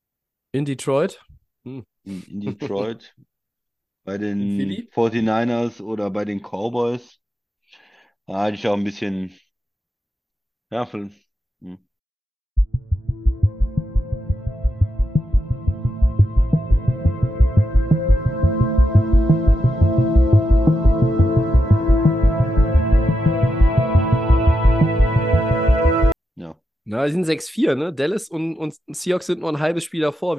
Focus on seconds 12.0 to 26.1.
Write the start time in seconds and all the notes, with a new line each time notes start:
12.56 A1 A2
12.73 C3
12.89 G2 E4
13.08 C3
13.15 A3
13.21 C5
13.25 C2
13.43 A2
13.60 A1
13.77 E3
13.94 A1
14.12 C3 E5
14.29 G2
14.46 C3
14.63 C2
14.81 A2
14.98 A1
15.15 E3
15.33 A1
15.50 C3
15.67 G2
15.84 C3
16.01 C2
16.19 A2
16.36 A1
16.53 E3
16.70 A1
16.87 C3
17.05 G2
17.22 C3
17.39 C2
17.57 A2
17.74 A1
17.91 E3
18.08 A1
18.25 C3
18.43 G2
18.60 C3
18.77 C2
18.95 A2
19.12 A1
19.29 E3
19.46 A1
19.64 C3
19.81 G2
19.98 C3
20.15 C2
20.32 A2
20.50 A1
20.67 E3
20.84 A1
21.02 C3
21.19 G2
21.36 C3
21.53 C2
21.70 A2
21.88 A1
22.05 E3
22.22 A1
22.39 C3
22.57 A1
22.74 E2
22.91 A1
23.08 E3
23.16 B4
23.26 E3
23.43 C3
23.60 A1
23.77 C3
23.94 G2
24.12 C3
24.29 C2
24.46 E2
24.64 A1
24.81 E3
24.98 A1
25.15 C3
25.33 G2
25.50 C3
25.67 C2
25.84 E2
26.02 A1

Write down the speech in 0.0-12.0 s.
In Detroit? in, in Detroit bei den Philly? 49ers oder bei den Cowboys? Da hatte ich auch ein bisschen, ja, für, hm,